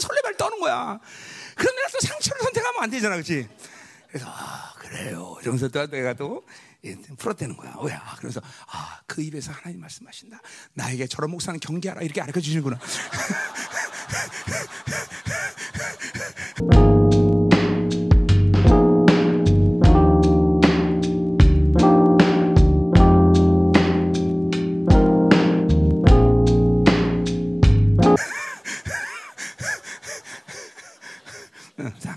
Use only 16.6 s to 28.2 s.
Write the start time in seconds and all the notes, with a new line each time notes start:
Already playing: F3 A#3 C4 D4 A4 A#4
16.69 G#1 F3 A#3 B3, kick
16.73 D#4 G#4, closed hi-hat
17.12 shaker
17.51 finger snap, snare, closed hi-hat
17.91 shaker
18.11 kick
18.29 G1, closed hi-hat
18.54 snare
18.64 F3 A#3 B3, kick, shaker
18.70 D#4 G#4
19.08 finger snap, snare, closed hi-hat
19.46 G1, shaker
19.81 D#2 F3 A#3 D4, kick, closed hi-hat
19.87 D#4 F#4
19.95 G4
20.23 shaker
20.63 finger snap, snare, closed hi-hat
21.03 shaker
21.40 D2, kick, closed hi-hat
21.76 F3 A#3 D4, closed hi-hat, shaker
21.81 D#4 G4
22.20 finger snap, snare, closed hi-hat
22.57 D2, kick, shaker
22.93 F2 F3 G#3 C4, kick, closed hi-hat
22.98 D#4 G4
23.35 shaker
23.74 finger snap, snare, closed hi-hat
24.15 shaker
24.52 D#2, closed hi-hat
24.88 F3 G#3 C4, kick, closed hi-hat, shaker
24.93 D#4 A#4
25.31 finger snap, snare, closed hi-hat
25.69 D#2, shaker
26.04 A#1 F3 A#3 C4, kick
26.08 D4 G#4, closed hi-hat
26.47 shaker
26.86 finger snap, snare, closed hi-hat
27.26 shaker
27.63 G#1, kick, closed hi-hat
27.99 F3 A#3 C4
28.03 D4 G#4, closed hi-hat, shaker